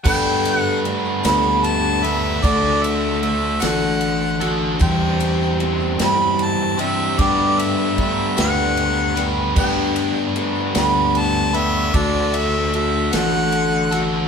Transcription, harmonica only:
0.04 0.56 G5 loud
0.56 0.80 F#5 loud
1.25 1.65 B5 loud
1.64 2.05 A5 loud
2.04 2.45 E5 medium
2.44 2.84 D5 medium
2.83 3.22 E5 medium
3.22 3.63 E5 medium
3.62 4.51 F#5 loud
4.82 5.56 G5 medium
6.03 6.45 B5 loud
6.43 6.82 A5 loud
6.81 7.21 E5 medium
7.19 7.61 D5 medium
7.59 7.98 E5 loud
8.00 8.36 E5 medium
8.40 9.24 F#5 loud
9.58 10.32 G5 medium
10.77 11.19 B5 loud
11.18 11.57 A5 loud
11.56 11.97 E5 loud
11.96 12.37 D5 medium
12.35 12.74 E5 medium
12.75 13.14 E5 medium
13.13 14.02 F#5 loud

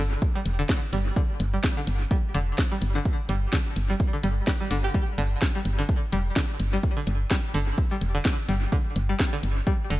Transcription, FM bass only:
0.00 0.17 G1 medium
0.46 0.64 F1 medium
0.93 1.11 G1 medium
1.40 1.58 G1 loud
1.87 2.06 G1 medium
2.35 2.53 F1 medium
2.82 3.00 G1 medium
3.29 3.47 G1 loud
3.76 3.95 G1 medium
4.24 4.42 G1 loud
4.71 4.89 G1 medium
5.18 5.36 G1 loud
5.65 5.84 G1 medium
6.13 6.31 F1 medium
6.60 6.78 G1 medium
7.07 7.25 G1 loud
7.54 7.72 G1 medium
8.01 8.20 F1 medium
8.49 8.67 G1 loud
8.96 9.14 G1 loud
9.43 9.61 G1 medium
9.90 9.99 F1 medium

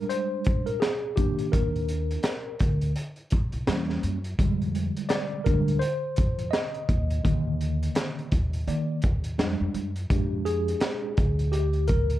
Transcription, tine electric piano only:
0.00 0.77 G3 soft
0.00 0.78 G#3 soft
0.00 0.78 D4 medium
0.09 0.69 C5 medium
0.66 0.81 A#4 medium
0.80 1.14 G#4 medium
1.16 2.20 D#3 medium
1.16 2.21 A#3 soft
1.16 2.21 D4 medium
1.16 1.53 G4 medium
1.52 2.91 A#4 medium
3.67 4.17 G3 soft
3.67 4.18 A#3 soft
3.67 4.18 C#4 medium
4.39 6.85 D3 medium
4.39 5.45 G3 medium
4.39 5.45 G#3 soft
5.09 5.46 D5 medium
5.44 5.78 G3 soft
5.44 5.78 G#3 soft
5.44 5.78 D4 medium
5.44 5.82 A#4 medium
5.79 6.54 C5 loud
6.51 9.34 D#5 medium
7.24 8.28 D3 medium
7.24 8.27 D#3 medium
7.24 8.27 A#3 soft
8.67 8.99 D#3 soft
8.67 9.00 A#3 soft
8.67 9.00 D5 medium
9.38 9.89 G3 medium
9.38 9.89 G#3 soft
9.38 9.90 D4 medium
10.10 11.14 G#3 medium
10.10 11.14 D4 medium
10.10 11.13 G4 soft
10.45 11.56 G#4 medium
11.52 11.86 G4 medium
11.88 12.20 A#4 medium

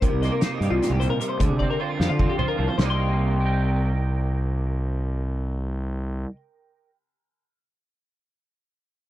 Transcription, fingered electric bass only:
0.02 0.11 C2 medium
0.12 0.29 C2 medium
0.61 0.69 G2 medium
0.70 0.79 C2 medium
0.90 1.07 C2 medium
1.40 1.48 D2 medium
1.50 1.67 C3 medium
2.00 2.08 F2 medium
2.10 2.27 D3 medium
2.59 2.67 C2 medium
2.78 6.24 C2 medium

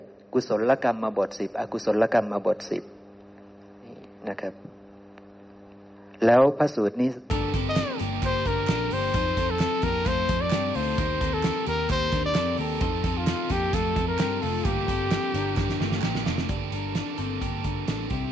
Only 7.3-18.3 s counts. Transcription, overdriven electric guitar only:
7.31 7.54 G2 medium
7.31 7.54 D3 medium
7.31 7.55 F3 medium
7.31 7.55 A#3 medium
7.31 7.55 D4 medium
7.31 7.54 G4 medium
7.55 7.78 F3 soft
7.55 7.79 A#3 medium
7.55 7.78 D4 medium
7.55 7.77 G4 medium
7.78 8.01 G2 medium
7.78 8.01 D3 medium
7.78 8.01 F3 medium
7.78 8.01 A#3 medium
7.78 8.00 D4 medium
7.78 7.99 G4 medium
8.00 8.21 F3 soft
8.00 8.22 A#3 soft
8.00 8.23 D4 medium
8.00 8.23 G4 medium
8.22 8.69 F3 medium
8.22 8.68 A#3 medium
8.22 8.69 D4 medium
8.22 8.69 G4 medium
8.69 8.92 G2 medium
8.69 8.92 D3 medium
8.69 8.92 F3 medium
8.69 8.92 A#3 medium
8.69 8.92 D4 medium
8.69 8.91 G4 medium
8.92 9.13 F3 soft
8.92 9.14 A#3 soft
8.92 9.14 D4 soft
8.92 9.15 G4 soft
9.14 9.37 F3 medium
9.14 9.38 C4 medium
9.14 9.37 D#4 medium
9.14 9.36 A4 medium
9.37 9.59 C4 soft
9.37 9.60 D#4 soft
9.37 9.61 A4 medium
9.60 9.83 F3 medium
9.60 9.84 C4 medium
9.60 9.84 D#4 medium
9.60 9.82 A4 medium
9.83 10.07 C4 soft
9.83 10.07 D#4 medium
9.83 10.06 A4 medium
10.07 10.51 F3 medium
10.07 10.53 C4 medium
10.07 10.53 D#4 medium
10.07 10.53 A4 medium
10.52 10.75 F3 medium
10.52 10.76 C4 medium
10.52 10.75 D#4 medium
10.52 10.73 A4 loud
10.75 10.97 C4 soft
10.75 10.99 D#4 medium
10.75 10.98 A4 medium
10.98 11.21 D#3 medium
10.98 11.21 G3 medium
10.98 11.21 C4 medium
10.98 11.21 G4 medium
10.98 11.19 A#4 medium
11.20 11.43 C4 soft
11.20 11.44 G4 medium
11.20 11.44 A#4 medium
11.44 11.67 D#3 medium
11.44 11.67 G3 medium
11.44 11.67 C4 medium
11.44 11.66 G4 loud
11.44 11.65 A#4 loud
11.66 11.89 C4 soft
11.66 11.90 G4 soft
11.66 11.90 A#4 soft
11.89 12.35 G3 medium
11.89 12.36 C4 medium
11.89 12.36 G4 medium
11.89 12.36 A#4 medium
12.35 12.59 D#3 medium
12.35 12.59 G3 medium
12.35 12.59 C4 medium
12.35 12.58 G4 medium
12.35 12.56 A#4 medium
12.58 12.80 C4 soft
12.58 12.82 G4 soft
12.58 12.81 A#4 soft
12.81 13.05 F3 medium
12.81 13.05 C4 medium
12.81 13.04 D#4 medium
12.81 13.03 A4 medium
13.04 13.26 C4 soft
13.04 13.27 D#4 soft
13.04 13.27 A4 medium
13.27 13.50 F3 medium
13.27 13.51 C4 medium
13.27 13.50 D#4 medium
13.27 13.49 A4 loud
13.50 13.72 C4 soft
13.50 13.73 D#4 soft
13.50 13.73 A4 medium
13.72 14.19 F3 medium
13.72 14.19 C4 medium
13.72 14.19 D#4 medium
13.72 14.20 A4 medium
14.19 14.42 F3 medium
14.19 14.43 C4 medium
14.19 14.43 D#4 medium
14.19 14.42 A4 medium
14.43 14.65 C4 soft
14.43 14.66 D#4 soft
14.43 14.66 A4 medium
14.65 14.88 G2 medium
14.65 14.89 D3 medium
14.65 14.88 F3 medium
14.65 14.89 A#3 medium
14.65 14.87 D4 medium
14.65 14.86 G4 loud
14.87 15.11 F3 medium
14.87 15.11 A#3 medium
14.87 15.11 D4 medium
14.87 15.11 G4 medium
15.11 15.34 G2 medium
15.11 15.34 D3 medium
15.11 15.35 F3 medium
15.11 15.35 A#3 medium
15.11 15.34 D4 loud
15.11 15.33 G4 loud
15.34 15.56 F3 medium
15.34 15.58 A#3 medium
15.34 15.58 D4 medium
15.34 15.57 G4 medium
15.57 16.02 F3 medium
15.57 16.04 A#3 medium
15.57 16.03 D4 medium
15.57 16.04 G4 medium
16.02 16.26 G2 medium
16.02 16.26 D3 medium
16.02 16.26 F3 medium
16.02 16.26 A#3 medium
16.02 16.25 D4 medium
16.02 16.24 G4 medium
16.25 16.48 F3 soft
16.25 16.48 A#3 soft
16.25 16.48 D4 medium
16.25 16.49 G4 medium
16.48 16.72 G2 medium
16.48 16.72 D3 medium
16.48 16.72 G3 medium
16.48 16.70 A#3 medium
16.48 16.70 D4 medium
16.48 16.69 A4 medium
16.70 16.94 G3 soft
16.70 16.94 A#3 medium
16.70 16.95 D4 medium
16.70 16.94 A4 medium
16.95 17.18 G2 medium
16.95 17.18 D3 medium
16.95 17.18 G3 medium
16.95 17.18 A#3 medium
16.95 17.17 D4 medium
16.95 17.16 A4 medium
17.17 17.39 G3 soft
17.17 17.40 A#3 medium
17.17 17.41 D4 soft
17.17 17.41 A4 medium
17.41 17.88 G3 medium
17.41 17.87 A#3 soft
17.41 17.87 D4 medium
17.41 17.87 A4 medium
17.87 18.10 G2 medium
17.87 18.10 D3 medium
17.87 18.11 G3 medium
17.87 18.11 A#3 medium
17.87 18.10 D4 medium
17.87 18.09 A4 medium
18.09 18.31 C4 soft
18.09 18.31 E4 soft
18.09 18.31 G4 medium

